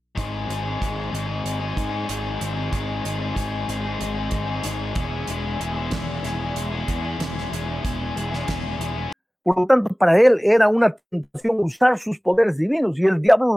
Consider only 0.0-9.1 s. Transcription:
0.15 G#1 G#2 D#3 G#3 C4 D#4 G#4, kick, closed hi-hat
0.48 G#1 G#3 C4 D#4 G#4, closed hi-hat
0.64 G#3 C4 D#4 G#4
0.81 G#1 G#2 D#3 G#3 C4 D#4 G#4, kick, closed hi-hat
1.11 G#1 G#3 C4 D#4 G#4, closed hi-hat
1.27 G#3 C4 D#4 G#4
1.45 G#1, closed hi-hat
1.59 G#3 C4 D#4 G#4
1.76 G#2, kick, closed hi-hat
1.90 G#3 C4 D#4 G#4
2.06 G#1 G#2 D#3 G#3 C4 D#4 G#4, closed hi-hat
2.38 G#1 G#3 C4 D#4 G#4, closed hi-hat
2.55 G#3 C4 D#4 G#4
2.71 G#1 G#2 D#3 G#3 C4 D#4 G#4, kick, closed hi-hat
3.02 G#1 G#3 C4 D#4 G#4, closed hi-hat
3.18 G#3 C4 D#4 G#4
3.34 G#1 G#2 D#3 G#3 C4 D#4 G#4, kick, closed hi-hat
3.67 G#1 G#3 C4 D#4 G#4, closed hi-hat
3.83 G#3 C4 D#4 G#4
4.01 G#1, closed hi-hat
4.15 G#3 C4 D#4 G#4
4.31 G#1, kick, closed hi-hat
4.47 G#3 C4 D#4 G#4
4.62 G#1 G#2 D#3 G#3 C4 D#4 G#4, closed hi-hat
4.94 E1 E2 E3 G#3 B3 E4 G#4, kick, closed hi-hat
5.11 G#3 B3 E4 G#4
5.27 E1 E2 E3 G#3 B3 E4 G#4, closed hi-hat
5.59 E1 G#3 B3 E4 G#4, closed hi-hat
5.74 B3 E4 G#4
5.78 G#3
5.90 E1 E2 E3 G#3 B3 E4 G#4, kick, snare, closed hi-hat
6.23 E1 G#3 B3 E4 G#4, snare, closed hi-hat
6.39 G#3 B3 E4 G#4
6.55 E1, closed hi-hat
6.71 B3 E4 G#4
6.75 G#3
6.88 E2, kick, closed hi-hat
7.02 G#3 B3 E4 G#4
7.19 E1 E2 E3 G#3 B3 E4 G#4, snare, closed hi-hat
7.38 snare
7.51 E1 G#3 B3 E4 G#4, closed hi-hat
7.67 G#3 B3 E4 G#4
7.82 E1 E2 E3 G#3 B3 E4 G#4, kick, closed hi-hat
8.14 E1 G#3 B3 E4, closed hi-hat
8.18 G#4
8.30 G#3 B3 E4 G#4, snare
8.46 E1 E2 E3 G#3 B3 E4 G#4, kick, snare, closed hi-hat
8.78 E1 G#3 B3 E4 G#4, closed hi-hat
8.94 G#3 B3 E4 G#4

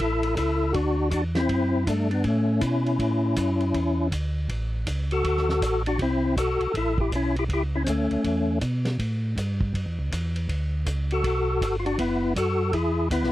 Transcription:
0.00 A1 E4 A4, kick, ride
0.23 ride
0.36 C#2 E4 A4, kick, hi-hat pedal, ride
0.73 D2 D4 F#4, kick, ride
1.11 E2 D4 F#4, kick, hi-hat pedal, ride
1.35 C4 E4, snare, ride
1.49 F#2, kick, ride
1.87 G2 A3 D4, kick, hi-hat pedal, ride
2.11 B3 D4, ride
2.24 A2 A3 C#4, kick, ride
2.61 B2 C#4 E4, kick, hi-hat pedal, ride
2.86 ride
2.99 A2, kick, ride
3.36 F#2, kick, hi-hat pedal, ride
3.60 ride
3.74 E2, kick, ride
4.11 D2, kick, hi-hat pedal, ride
4.49 A1, kick, ride
4.87 C#2, kick, hi-hat pedal, ride
5.11 F#4 A4, ride
5.24 D2, kick, ride
5.37 snare
5.49 snare
5.62 A1, kick, hi-hat pedal, ride
5.86 D4 F#4, ride
5.99 C2 C4 E4, kick, ride
6.37 B1 F#4 A4, kick, hi-hat pedal, ride
6.60 B1, ride
6.74 A1 E4 A4, kick, ride
6.98 E4 G4, kick
7.12 B1 C#4 E4, kick, hi-hat pedal, ride
7.36 E4 G4, ride
7.49 C#2, kick, ride
7.53 E4 G4
7.75 C#4 E4
7.84 D2 C4, kick, hi-hat pedal, ride
7.88 A3 C#4
8.11 D2, ride
8.24 E2, kick, ride
8.61 B2, kick, hi-hat pedal, ride
8.85 snare, ride
8.99 A2, kick, ride
9.36 G2, kick, hi-hat pedal, ride
9.61 kick
9.74 F#2, kick, ride
9.86 E2
9.99 C#2
10.11 E2, kick, hi-hat pedal, ride
10.36 ride
10.49 D2, kick, ride
10.86 C#2, kick, hi-hat pedal, ride
11.11 F#4 A4, ride
11.24 B1, kick, ride
11.61 G1, kick, hi-hat pedal, ride
11.79 F4
11.86 D4 F#4, ride
11.98 F#1 B3 E4, kick, ride
12.35 F#2 F#4 A4, kick, hi-hat pedal, ride
12.73 E2 E4 G#4, kick, ride
13.10 D2 B3 E4, kick, hi-hat pedal, ride
13.23 B1, snare

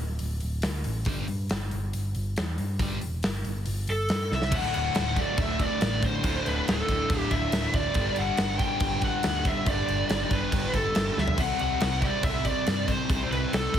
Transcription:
0.00 D1
0.19 D1, open hi-hat
0.40 D1, open hi-hat
0.62 D2, snare, open hi-hat
0.84 A1, open hi-hat
1.05 G1 G2 D3 G3, kick, open hi-hat
1.28 G2, open hi-hat
1.50 G1, snare, open hi-hat
1.71 G1, open hi-hat
1.93 G1, open hi-hat
2.15 G1, open hi-hat
2.36 E2, snare, open hi-hat
2.58 G2, open hi-hat
2.79 G1 G2 D3 G3, kick, open hi-hat
3.01 E1, open hi-hat
3.23 G1, snare, open hi-hat
3.45 G1, open hi-hat
3.66 G1, open hi-hat
3.87 G1 A4, open hi-hat
4.09 G2, snare, open hi-hat
4.31 C2 E5, snare
4.42 snare
4.51 D1 D2 A2 D3, kick, crash
4.55 F#5
4.74 D1 F#5, crash
4.95 D1, snare, crash
5.16 D2 A2 D3 D5, kick, crash
5.38 D1 E5, kick, crash
5.59 D5, kick, crash
5.81 A1, snare, crash
6.02 C5, kick, crash
6.23 D1 D2 A2 D3, kick, crash
6.46 D1 B4, crash
6.68 D1 A4, snare, crash
6.88 D1 D2 A2 D3, kick, crash
7.10 D1, kick, crash
7.19 G4
7.31 D1 E5, kick, crash
7.52 D1, snare, crash
7.73 D1 D5, kick, crash
7.94 G1 G2 D3 G3, kick, crash
8.16 G1 F#5, crash
8.37 G1, snare, crash
8.59 G2 D3 G3 G5, kick, crash
8.80 G1, kick, crash
9.01 F#5, kick, crash
9.23 D2, snare, crash
9.45 E5, kick, crash
9.65 G1 G2 D3 G3 D5, kick, crash
9.88 G1, crash
10.09 G1, snare, crash
10.31 G1 G2 D3 G3 B4, kick, crash
10.52 G1, kick, crash
10.73 G1 A4, kick, crash
10.95 G1, snare, crash
11.18 D2 E5, snare
11.28 floor tom
11.38 C2 C3 G3 C4 F#5, kick, crash
11.59 C2 F#5, crash
11.80 C2, snare, crash
12.02 C3 G3 C4 D5, kick, crash
12.23 C2 E5, kick, crash
12.45 D5, kick, crash
12.66 G2, snare, crash
12.88 C5, kick, crash
13.09 C2 C3 G3 C4, kick, crash
13.31 C2 B4, crash
13.53 C2 A4, snare, crash
13.74 C2 C4, kick, crash

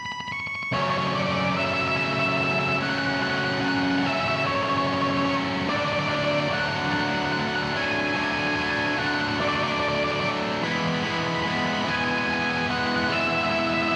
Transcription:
0.06 B5
0.12 B5
0.20 B5
0.28 B5
0.32 C#6
0.40 C#6
0.47 C#6
0.55 C#6
0.63 C#6
0.72 F#2 C#3 F#3 A3 C#4 C#5
0.82 C#5
0.90 C#5
0.98 C#5
1.07 C#5
1.14 F#3 A3 C#4 D5
1.23 D5
1.32 D5
1.41 D5
1.50 D5
1.54 C#3 F#3 A3 C#4 E5
1.65 E5
1.74 E5
1.81 E5
1.88 E5
1.95 F#2 C#3 F#3 A3 C#4 E5
2.04 E5
2.13 E5
2.19 E5
2.29 E5
2.37 E5
2.44 E5
2.53 E5
2.59 E5
2.69 E5
2.78 F#3 A3 C#4
2.82 F#5
2.90 F#5
2.98 F#5
3.06 F#5
3.14 F#5
3.19 F#2 C#3 F#3 A3 C#4 F#5
3.31 F#5
3.38 F#5
3.45 F#5
3.53 F#5
3.60 F#3 A3 C#4 F#5
3.68 F#5
3.76 F#5
3.84 F#5
3.91 F#5
3.99 F#5
4.03 C#3 F#3 A3 C#4 E5
4.13 E5
4.20 E5
4.28 E5
4.36 E5
4.43 F#2 C#3 F#3 A3 C#4 C#5
4.55 C#5
4.63 C#5
4.69 C#5
4.78 C#5
4.87 C#5
4.94 C#5
5.02 C#5
5.11 C#5
5.17 C#5
5.24 F#3 A3 C#4 C#5
5.66 D3 F#3 A3 D4 D5
5.77 D5
5.85 D5
5.93 D5
5.99 D5
6.08 F#3 A3 D4 D5
6.15 D5
6.24 D5
6.31 D5
6.40 D5
6.49 D3 F#3 A3 D4
6.53 F#5
6.60 F#5
6.69 F#5
6.76 F#5
6.86 F#5
6.90 D3 F#3 A3 D4 F#5
7.01 F#5
7.09 F#5
7.15 F#5
7.25 F#5
7.32 F#5
7.40 F#5
7.47 F#5
7.55 F#5
7.63 F#5
7.73 F#3 A3 D4 G#5
7.84 G#5
7.92 G#5
8.00 G#5
8.08 G#5
8.14 D3 F#3 A3 D4 G#5
8.24 G#5
8.31 G#5
8.40 G#5
8.47 G#5
8.55 A3 D4 G#5
8.59 F#3 G#5
8.71 G#5
8.79 G#5
8.86 G#5
8.94 D3 F#3 G#5
8.99 A3 D4 F#5
9.06 F#5
9.14 F#5
9.21 F#5
9.29 F#5
9.38 D3 F#3 A3 D4 D5
9.48 D5
9.55 D5
9.63 D5
9.72 D5
9.80 D5
9.89 D5
9.95 D5
10.04 D5
10.12 D5
10.20 F#3 A3 D4 D5
10.62 E3 G#3 B3 E4 B5
10.72 B5
10.80 B5
10.87 B5
10.95 B5
11.03 G#3 B3 E4 B5
11.11 B5
11.19 B5
11.27 B5
11.35 B5
11.42 E3 G#3 B3 B5
11.47 E4 B5
11.58 B5
11.66 B5
11.74 B5
11.82 E4 B5
11.86 E3 G#3 B3 G#5
11.95 G#5
12.04 G#5
12.11 G#5
12.18 G#5
12.27 G#5
12.34 G#5
12.42 G#5
12.51 G#5
12.57 G#5
12.67 G#3 B3 E4 F#5
12.79 F#5
12.87 F#5
12.96 F#5
13.04 E3 F#5
13.09 G#3 B3 E4 E5
13.20 E5
13.29 E5
13.35 E5
13.44 E5
13.50 G#3 B3 E4 E5
13.59 E5
13.67 E5
13.74 E5
13.82 E5
13.89 E3 E5

